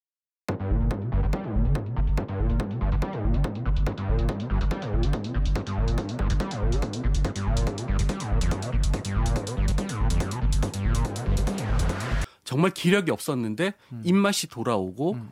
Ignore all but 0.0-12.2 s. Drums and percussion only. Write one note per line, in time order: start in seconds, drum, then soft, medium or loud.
0.48 kick loud
0.60 closed hi-hat medium
0.81 closed hi-hat medium
0.91 kick loud
1.02 closed hi-hat medium
1.23 closed hi-hat medium
1.33 kick loud
1.44 closed hi-hat medium
1.65 closed hi-hat medium
1.75 kick loud
1.75 closed hi-hat medium
1.86 closed hi-hat medium
2.07 closed hi-hat medium
2.17 kick loud
2.17 closed hi-hat medium
2.29 closed hi-hat medium
2.50 closed hi-hat medium
2.60 kick loud
2.60 closed hi-hat medium
2.71 closed hi-hat medium
2.92 closed hi-hat medium
3.02 kick loud
3.02 closed hi-hat medium
3.13 closed hi-hat medium
3.34 closed hi-hat medium
3.44 kick loud
3.44 closed hi-hat medium
3.55 closed hi-hat medium
3.77 closed hi-hat medium
3.87 kick loud
3.87 closed hi-hat medium
3.98 closed hi-hat medium
4.19 closed hi-hat medium
4.29 kick loud
4.29 closed hi-hat medium
4.40 closed hi-hat medium
4.61 closed hi-hat medium
4.71 kick loud
4.71 closed hi-hat medium
4.82 closed hi-hat medium
5.03 closed hi-hat medium
5.13 kick loud
5.13 closed hi-hat medium
5.24 closed hi-hat medium
5.45 closed hi-hat medium
5.56 kick loud
5.56 closed hi-hat medium
5.67 closed hi-hat medium
5.88 closed hi-hat medium
5.98 kick loud
5.98 closed hi-hat medium
6.09 closed hi-hat medium
6.19 kick medium
6.30 closed hi-hat medium
6.40 kick loud
6.40 closed hi-hat medium
6.51 closed hi-hat medium
6.72 closed hi-hat medium
6.82 kick loud
6.82 closed hi-hat medium
6.93 closed hi-hat medium
7.15 closed hi-hat medium
7.25 kick loud
7.25 closed hi-hat medium
7.36 closed hi-hat medium
7.57 closed hi-hat medium
7.67 kick loud
7.67 closed hi-hat medium
7.78 closed hi-hat medium
7.99 closed hi-hat medium
8.09 kick loud
8.09 closed hi-hat medium
8.20 closed hi-hat medium
8.41 closed hi-hat medium
8.51 kick loud
8.51 closed hi-hat medium
8.62 closed hi-hat medium
8.84 closed hi-hat medium
8.94 kick loud
8.94 closed hi-hat medium
9.05 closed hi-hat medium
9.26 closed hi-hat medium
9.36 kick loud
9.36 closed hi-hat medium
9.47 closed hi-hat medium
9.68 closed hi-hat medium
9.78 kick loud
9.78 closed hi-hat medium
9.89 closed hi-hat medium
10.10 closed hi-hat medium
10.20 kick loud
10.20 closed hi-hat medium
10.31 closed hi-hat medium
10.53 closed hi-hat medium
10.63 kick loud
10.63 closed hi-hat medium
10.74 closed hi-hat medium
10.95 closed hi-hat medium
11.05 kick loud
11.05 closed hi-hat medium
11.16 closed hi-hat medium
11.37 closed hi-hat medium
11.47 kick loud
11.47 closed hi-hat medium
11.58 closed hi-hat medium
11.79 closed hi-hat medium
11.89 kick loud
11.89 closed hi-hat medium
12.00 closed hi-hat medium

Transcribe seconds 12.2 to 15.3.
정말 기력이 없었는데 입맛이 돌아오고